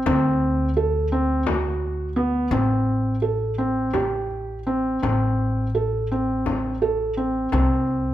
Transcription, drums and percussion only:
0.06 frame drum medium
0.76 frame drum soft
1.47 frame drum medium
2.51 frame drum soft
3.94 frame drum soft
4.30 frame drum soft
5.03 frame drum soft
5.39 frame drum soft
6.10 frame drum soft
6.46 frame drum soft
6.82 frame drum soft
7.52 frame drum soft
7.87 frame drum soft

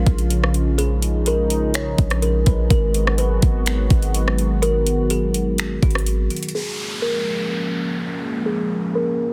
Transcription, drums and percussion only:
0.06 kick loud
0.06 closed hi-hat medium
0.18 closed hi-hat medium
0.30 closed hi-hat medium
0.44 cross-stick loud
0.54 closed hi-hat medium
0.79 closed hi-hat medium
1.02 closed hi-hat medium
1.26 closed hi-hat medium
1.50 closed hi-hat medium
1.74 finger snap loud
1.74 closed hi-hat medium
1.98 kick loud
1.98 closed hi-hat medium
2.10 cross-stick loud
2.10 closed hi-hat medium
2.22 closed hi-hat medium
2.46 kick loud
2.46 closed hi-hat medium
2.70 kick loud
2.70 closed hi-hat medium
2.94 closed hi-hat medium
3.07 cross-stick loud
3.18 closed hi-hat medium
3.42 kick loud
3.42 closed hi-hat medium
3.66 finger snap loud
3.66 closed hi-hat medium
3.90 kick loud
3.90 closed hi-hat medium
4.02 closed hi-hat medium
4.14 closed hi-hat medium
4.28 cross-stick loud
4.38 closed hi-hat medium
4.63 closed hi-hat medium
4.87 closed hi-hat medium
5.10 closed hi-hat medium
5.34 closed hi-hat medium
5.58 finger snap loud
5.58 closed hi-hat medium
5.83 kick loud
5.83 closed hi-hat soft
5.91 closed hi-hat medium
5.95 cross-stick loud
5.95 closed hi-hat medium
6.06 closed hi-hat medium
6.30 closed hi-hat soft
6.37 closed hi-hat medium
6.43 closed hi-hat medium
6.49 closed hi-hat medium

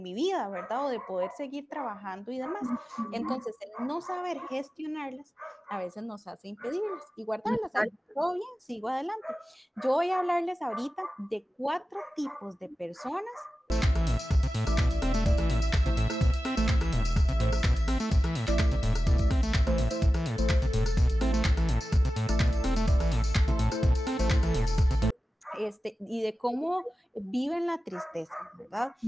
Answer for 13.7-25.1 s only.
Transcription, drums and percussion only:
13.72 tambourine medium
13.83 kick loud
13.83 clap loud
13.83 closed hi-hat medium
13.83 tambourine medium
13.95 cross-stick medium
13.95 closed hi-hat soft
13.95 tambourine soft
14.07 open hi-hat loud
14.19 tambourine medium
14.31 kick loud
14.31 cross-stick medium
14.31 closed hi-hat medium
14.31 tambourine medium
14.43 closed hi-hat medium
14.43 tambourine soft
14.55 open hi-hat loud
14.67 cross-stick medium
14.67 closed hi-hat soft
14.67 tambourine medium
14.78 kick loud
14.78 clap loud
14.78 closed hi-hat medium
14.78 tambourine medium
14.91 closed hi-hat medium
14.91 tambourine soft
15.02 cross-stick medium
15.02 open hi-hat medium
15.14 closed hi-hat soft
15.14 tambourine medium
15.26 kick loud
15.26 closed hi-hat medium
15.26 tambourine medium
15.37 cross-stick medium
15.37 closed hi-hat medium
15.37 tambourine soft
15.50 open hi-hat loud
15.62 tambourine medium
15.73 kick loud
15.73 cross-stick medium
15.73 clap loud
15.73 closed hi-hat medium
15.73 tambourine medium
15.86 closed hi-hat medium
15.86 tambourine soft
15.97 open hi-hat medium
16.10 cross-stick medium
16.10 tambourine medium
16.21 kick loud
16.21 closed hi-hat medium
16.21 tambourine medium
16.34 closed hi-hat medium
16.34 tambourine soft
16.45 cross-stick medium
16.45 open hi-hat loud
16.57 closed hi-hat soft
16.57 tambourine medium
16.68 kick loud
16.68 clap loud
16.68 closed hi-hat medium
16.68 tambourine medium
16.80 cross-stick medium
16.80 closed hi-hat medium
16.80 tambourine soft
16.93 open hi-hat medium
17.05 closed hi-hat soft
17.05 tambourine medium
17.16 kick loud
17.16 cross-stick medium
17.16 closed hi-hat medium
17.16 tambourine medium
17.28 closed hi-hat medium
17.28 tambourine soft
17.40 open hi-hat loud
17.52 cross-stick medium
17.52 tambourine medium
17.64 kick loud
17.64 clap loud
17.64 closed hi-hat medium
17.64 tambourine medium
17.76 closed hi-hat medium
17.76 tambourine soft
17.88 cross-stick medium
17.88 open hi-hat medium
18.00 tambourine medium
18.11 kick loud
18.11 closed hi-hat medium
18.11 tambourine medium
18.24 cross-stick medium
18.24 closed hi-hat medium
18.24 tambourine soft
18.35 open hi-hat loud
18.47 clap soft
18.47 closed hi-hat soft
18.47 tambourine medium
18.59 kick loud
18.59 cross-stick medium
18.59 clap loud
18.59 closed hi-hat medium
18.59 tambourine medium
18.71 closed hi-hat medium
18.71 tambourine soft
18.83 open hi-hat medium
18.95 cross-stick medium
18.95 closed hi-hat soft
18.95 tambourine medium
19.07 kick loud
19.07 closed hi-hat medium
19.07 tambourine medium
19.18 kick medium
19.18 closed hi-hat medium
19.18 tambourine soft
19.31 kick medium
19.31 cross-stick medium
19.31 open hi-hat loud
19.43 closed hi-hat soft
19.43 tambourine medium
19.54 kick loud
19.54 clap loud
19.54 closed hi-hat medium
19.54 tambourine medium
19.66 cross-stick medium
19.66 closed hi-hat medium
19.66 tambourine soft
19.78 open hi-hat medium
19.91 closed hi-hat soft
19.91 tambourine medium
20.02 kick loud
20.02 closed hi-hat medium
20.02 tambourine medium
20.14 cross-stick medium
20.14 closed hi-hat medium
20.14 tambourine soft
20.26 open hi-hat loud
20.38 closed hi-hat soft
20.38 tambourine medium
20.49 kick loud
20.49 cross-stick medium
20.49 clap loud
20.49 closed hi-hat medium
20.49 tambourine medium
20.62 closed hi-hat medium
20.62 tambourine soft
20.73 open hi-hat medium
20.86 cross-stick medium
20.86 closed hi-hat soft
20.86 tambourine medium
20.97 kick loud
20.97 closed hi-hat medium
20.97 tambourine medium
21.09 closed hi-hat medium
21.09 tambourine soft
21.21 cross-stick medium
21.21 open hi-hat loud
21.34 tambourine medium
21.44 kick loud
21.44 clap loud
21.44 closed hi-hat medium
21.44 tambourine medium
21.57 cross-stick medium
21.57 closed hi-hat medium
21.57 tambourine soft
21.69 open hi-hat loud
21.81 tambourine medium
21.92 kick loud
21.92 cross-stick medium
21.92 closed hi-hat medium
21.92 tambourine medium
22.05 closed hi-hat medium
22.05 tambourine soft
22.16 open hi-hat loud
22.29 cross-stick medium
22.29 closed hi-hat soft
22.29 tambourine medium
22.40 kick loud
22.40 clap loud
22.40 closed hi-hat medium
22.40 tambourine medium
22.53 closed hi-hat medium
22.53 tambourine soft
22.64 cross-stick medium
22.64 open hi-hat loud
22.76 closed hi-hat soft
22.76 tambourine medium
22.88 kick loud
22.88 closed hi-hat medium
22.88 tambourine medium
23.00 cross-stick medium
23.00 closed hi-hat medium
23.00 tambourine soft
23.12 open hi-hat loud
23.24 tambourine medium
23.35 kick loud
23.35 cross-stick medium
23.35 clap loud
23.35 closed hi-hat medium
23.35 tambourine medium
23.48 closed hi-hat medium
23.48 tambourine soft
23.59 open hi-hat loud
23.72 cross-stick medium
23.72 tambourine medium
23.83 kick loud
23.83 closed hi-hat medium
23.83 tambourine medium
23.95 closed hi-hat medium
23.95 tambourine soft
24.07 cross-stick medium
24.07 open hi-hat loud
24.19 closed hi-hat soft
24.19 tambourine medium
24.30 kick loud
24.30 clap loud
24.30 closed hi-hat medium
24.30 tambourine medium
24.43 cross-stick medium
24.43 closed hi-hat medium
24.43 tambourine soft
24.54 open hi-hat loud
24.67 closed hi-hat soft
24.67 tambourine medium
24.78 kick loud
24.78 cross-stick medium
24.78 closed hi-hat medium
24.78 tambourine medium
24.91 closed hi-hat medium
24.91 tambourine soft
25.02 open hi-hat loud

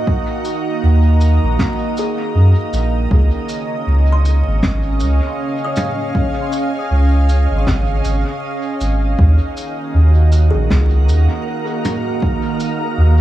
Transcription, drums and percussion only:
0.07 kick loud
0.45 shaker medium
1.21 shaker medium
1.59 kick loud
1.59 snare loud
1.97 shaker medium
2.73 shaker medium
3.11 kick loud
3.49 shaker medium
4.25 shaker medium
4.63 kick loud
4.63 snare loud
5.00 shaker medium
5.76 mid tom medium
5.76 shaker medium
6.15 kick loud
6.53 shaker medium
7.29 shaker medium
7.67 kick loud
7.67 snare medium
8.05 shaker medium
8.81 shaker medium
9.19 kick loud
9.57 shaker medium
10.32 shaker medium
10.71 kick loud
10.71 snare loud
11.09 shaker medium
11.85 mid tom medium
11.85 shaker medium
12.22 kick loud
12.60 shaker medium

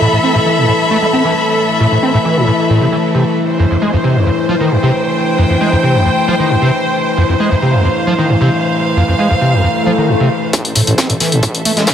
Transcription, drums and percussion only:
10.53 kick loud
10.53 closed hi-hat medium
10.65 closed hi-hat medium
10.75 closed hi-hat medium
10.75 open hi-hat loud
10.87 closed hi-hat soft
10.87 closed hi-hat medium
10.98 kick loud
10.98 snare loud
10.98 closed hi-hat loud
10.98 closed hi-hat medium
11.10 closed hi-hat medium
11.20 snare soft
11.20 closed hi-hat medium
11.20 open hi-hat loud
11.32 closed hi-hat medium
11.43 kick loud
11.43 closed hi-hat medium
11.43 closed hi-hat loud
11.55 closed hi-hat medium
11.65 closed hi-hat medium
11.65 open hi-hat loud
11.77 snare soft
11.77 closed hi-hat medium
11.87 kick loud
11.87 snare loud
11.87 closed hi-hat medium

